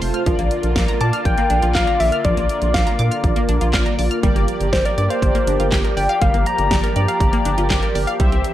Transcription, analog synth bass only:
0.02 F1
0.26 A#1
0.39 A#1
0.64 A#1
0.76 A#1
1.01 A#2
1.25 A#1
1.50 A#1
1.63 A#1
1.75 A#1
2.00 A#1
2.25 A#1
2.37 A#1
2.62 A#1
2.74 A#1
2.99 A#2
3.24 A#1
3.49 A#1
3.61 A#1
3.74 A#1
3.99 A#1
4.23 G1
4.36 G1
4.60 G1
4.73 G1
4.98 G2
5.22 G1
5.47 G1
5.59 G1
5.72 G1
5.97 G1
6.22 G1
6.34 G1
6.59 G1
6.71 G1
6.96 G2
7.20 G1
7.45 G1
7.58 G1
7.70 G1
7.95 G1
8.20 C2
8.32 C2

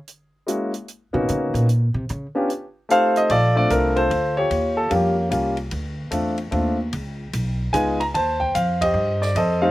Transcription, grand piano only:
0.47 G#3 A#3 C#4 E4 F#4
1.13 A#3 B3 C#4 D#4 F#4
2.35 B3 C#4 D4 F4 G4
2.89 A3 C4 D#4 F4 G4 A4 C5 F5
3.17 D#5
3.31 F4 A4 D5
3.55 A3 C4 D4 F4 D5
3.71 A#4
3.96 F4 A4 C5
4.37 F4 G4 C#5
4.77 A4
4.89 G3 A#3 C#4 F4 G4
4.94 A#3 C#4
5.30 G3 A#3 C#4 F4
6.11 A3 C4 D4 F4
6.51 A3 C4 D4 F4
7.73 G#3 B3 D#4 F4 G#5
8.00 A#5
8.14 C5 A5
8.40 G5
8.55 F5
8.81 G4 C5 D#5
9.22 D5
9.36 A4 C5 D#5
9.61 G3 A3 C4 D#4 A4 C5 F5

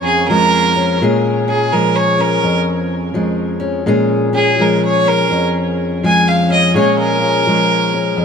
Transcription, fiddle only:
0.04 G#4
0.28 A#4
1.49 G#4
1.73 A#4
1.97 C#5
2.21 A#4
4.35 G#4
4.62 A#4
4.85 C#5
5.08 A#4
6.06 G#5
6.28 F5
6.52 D#5
6.76 C#5
6.99 A#4

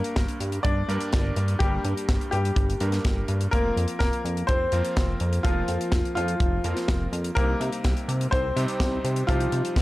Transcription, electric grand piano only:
Already playing: G2 A#3 D4 G4 A#4
0.89 G2 A#3 D4 G4 A#4
1.61 G2 A#3 D4 G4 A#4
2.81 G2 A#3 D4 G4 A#4
3.53 F3 A#3 C4 F4 A#4
4.73 F3 A#3 C4 F4 A#4
5.45 F3 A#3 C4 F4 A#4
6.65 F3 A#3 C4 F4 A#4
7.37 C3 G3 C4 D#4 G4
8.56 C3 G3 C4 D#4 G4
9.29 C3 G3 C4 D#4 G4

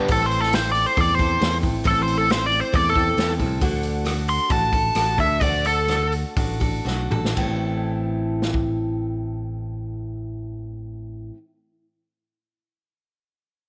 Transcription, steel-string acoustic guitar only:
Already playing: G4 B4
0.11 A2 E3 A3 C4 E4 A4
0.54 A3 C4 E4 A4
0.97 A3 C4 E4 A4
1.19 A3 C4 E4 A4
1.40 A3 C4 E4 A4
1.62 A3 C4 E4 A4
1.84 A2 E3 A3 C4 E4 A4
2.28 A3 C4 E4 A4
2.72 A3 C4 E4 A4
2.94 A3 C4 E4 A4
3.17 A3 C4 E4 A4
3.40 A3 C4 E4 A4
3.61 D3 A3 D4 F#4 A4
4.04 A3 D4 F#4 A4
4.49 A3 D4 F#4 A4
4.73 D4 F#4 A4
4.96 A3 D4 F#4 A4
5.18 D4 F#4 A4
5.42 D3 A3 D4 F#4 A4
5.87 A3 D4 F#4 A4
6.36 A3 D4 F#4 A4
6.60 D4 F#4 A4
6.85 A3 D4 F#4 A4
7.11 D4 F#4 A4
7.36 A2 E3 A3 C4 E4
7.41 A4

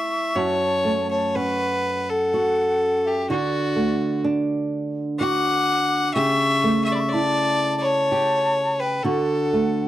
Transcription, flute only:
Already playing: C#6
0.37 A5
1.10 A5
1.36 F#5
2.10 F#5
3.06 E5
3.30 D5
5.20 D6
6.13 C#6
6.86 C#6
6.95 B5
7.00 C#6
7.07 C#6
7.12 A5
7.82 A5 B5
8.80 G5
9.04 F#5

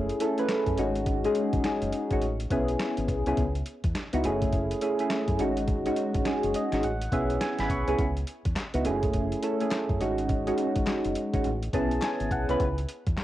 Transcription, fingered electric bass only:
Already playing: F#1
0.66 F#2
0.78 G#1
1.53 G#1
1.82 F#1
2.11 G#1
2.22 A1
2.50 B1
2.98 G#1
3.08 B1
3.26 C2
3.37 C#2
3.84 E2
3.95 muted fingered electric bass stroke
4.13 C#2
4.24 F#1
5.28 F#2
5.39 G#1
6.15 G#1
6.44 F#1
6.73 G#1
6.83 A1
7.12 B1
7.59 G#1
7.70 B1
7.88 C2
7.99 C#2
8.45 E2
8.56 muted fingered electric bass stroke
8.74 C#2
8.85 F#1
9.89 F#2
10.01 G#1
10.76 G#1
10.87 muted fingered electric bass stroke
11.05 F#1
11.34 G#1
11.45 A1
11.73 B1
12.20 G#1
12.31 B1
12.49 C2
12.60 C#2
13.07 E2
13.17 muted fingered electric bass stroke

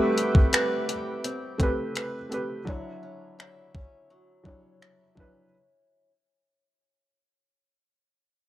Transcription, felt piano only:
Already playing: A3 C4 G4 B4
1.58 A3 C4 G4
1.63 B4
2.29 A3 C4 G4
2.34 B4
2.65 F#3 D4 E4
2.69 C#5
4.43 F#3 D4 E4
4.48 C#5
5.15 F#3 D4 E4
5.20 B4

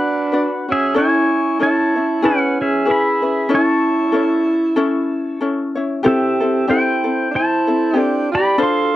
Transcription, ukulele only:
Already playing: D4 F#4 B4 D5
0.32 D4 F#4 B4 D5
0.69 F#4
0.94 C#4 E4 A4 C#5
1.59 C#4 E4 A4 C#5
1.95 C#4 E4 C#5
2.22 C#4 E4 G#4 B4
2.85 C#4 E4 G#4 B4
3.22 C#4 E4 B4
3.49 C#4 E4 A4 C#5
4.12 C#4 E4 A4 C#5
4.76 C#4 E4 A4 C#5
5.41 C#4 E4 A4 C#5
5.75 C#4 E4 C#5
6.03 C4 E4 G4 A4
6.40 C4 E4 A4
6.68 C4 E4 G4 A4
7.04 C4 E4 A4
7.67 C4 E4 A4
7.94 C4 E4 G4 A4
8.58 D4 F4 A4 C5

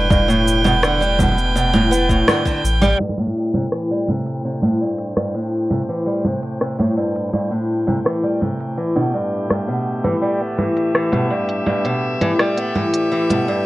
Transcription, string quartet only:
Already playing: A2 A3 B4 G5
3.24 A3
3.42 C5
8.97 G4
9.36 E5

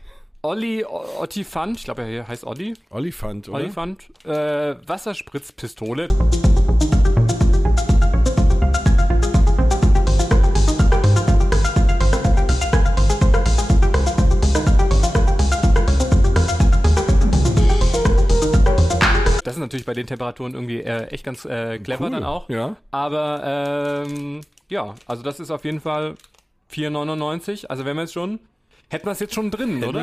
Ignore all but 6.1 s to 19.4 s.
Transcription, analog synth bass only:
6.20 A#1
6.44 A#1
6.68 A#1
7.17 A#2
7.65 A#1
8.13 A#1
8.38 C#2
8.62 C#2
9.10 A#1
9.59 A#1
10.07 G#1
10.31 G#1
10.55 G#1
11.04 G#2
11.52 G#1
12.01 G#1
12.25 C2
12.49 C2
12.97 G#1
13.46 A#1
13.94 C#2
14.18 C#2
14.43 C#2
14.91 G#1
15.39 C#2
15.88 C#2
16.12 F2
16.36 F2
16.84 D#2
17.33 C#2
17.81 F1
18.05 F1
18.30 F1
18.78 F2
19.26 F1

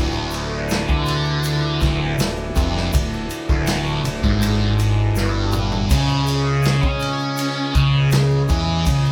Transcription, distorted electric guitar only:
Already playing: D2
0.88 D3
1.81 D2
2.18 D2
2.55 F2
2.93 D2
3.49 D2
4.05 D2
4.23 G#2
5.17 G2
5.91 C#3
6.82 C#4
7.74 C#3
8.12 C#3
8.49 E3
8.87 C#3

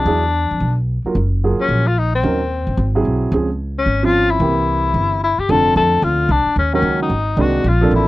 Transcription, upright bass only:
0.05 E2
0.51 F2
0.60 B1
1.05 muted upright bass stroke
1.15 F#1
1.59 muted upright bass stroke
1.69 A#1
2.23 D#2
2.67 G1
2.77 G#1
3.05 B1
3.32 C#2
3.86 G#1
4.40 C2
4.94 G1
5.38 muted upright bass stroke
5.49 F1
5.76 F2
6.02 D2
6.29 C2
6.46 muted upright bass stroke
6.56 D#2
6.82 C#2
7.10 G#1
7.37 C2
7.64 A#1
7.91 A1

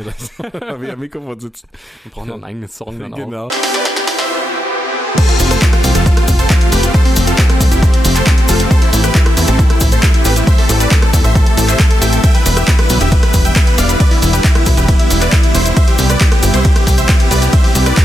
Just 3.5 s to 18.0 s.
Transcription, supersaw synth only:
3.52 G4
3.63 G4
3.74 B4 D5
3.85 G4
3.96 G4
4.07 G4
4.18 C5 E5
5.18 A4 C5
5.29 F4
5.40 F4
5.51 A4 C5
5.62 F4
5.73 F4
5.84 F4
5.95 F4 A4
6.06 F4
6.17 F4
6.28 F4
6.39 A4 C5
6.50 F4
6.61 F4
6.72 G4 B4
6.84 F4
6.94 A4 C5
7.05 C4
7.16 C4
7.27 F4 A4
7.38 C4
7.49 C4
7.60 C4
7.71 E4 G4
7.82 C4
7.94 C4
8.05 C4
8.16 A4 C5
8.27 C4
8.38 C4
8.49 F4 A4
8.60 C4
8.71 A4 C5
8.82 E4
8.93 E4
9.04 G4 B4
9.15 E4
9.26 E4
9.37 E4
9.48 C4 A4
9.59 E4
9.70 E4
9.81 E4
9.92 A4 C5
10.03 E4
10.14 E4
10.25 G4 B4
10.36 E4
10.47 C5 E5
10.58 A4
10.69 A4
10.80 B4 D5
10.91 A4
11.02 A4
11.13 A4
11.24 C5 E5
11.35 A4
11.46 A4
11.57 A4
11.68 C5 E5
11.79 A4
11.90 A4
12.02 E5 G5
12.13 A4
12.24 E5 G5
12.35 B4
12.46 B4
12.57 G4 E5
12.68 B4
12.79 B4
12.90 B4
13.01 G4 E5
13.12 B4
13.23 B4
13.34 B4
13.45 E5 G5
13.56 B4
13.67 B4
13.78 D5 F5
13.89 B4
14.00 B4 D5
14.11 E4
14.22 E4
14.33 G4 B4
14.44 E4
14.55 E4
14.66 E4
14.77 G4 B4
14.88 E4
14.99 E4
15.11 E4
15.22 B4 D5
15.33 E4
15.44 E4
15.55 E4 C5
15.66 E4
15.77 C5 E5
15.88 G4
15.99 G4
16.10 B4 D5
16.21 G4
16.32 G4
16.43 G4
16.54 E4 C5
16.65 G4
16.76 G4
16.87 G4
16.98 C5 E5
17.09 G4
17.20 G4
17.31 B4 D5
17.42 G4
17.53 C5 E5
17.64 G4
17.75 G4
17.86 B4 D5
17.97 G4

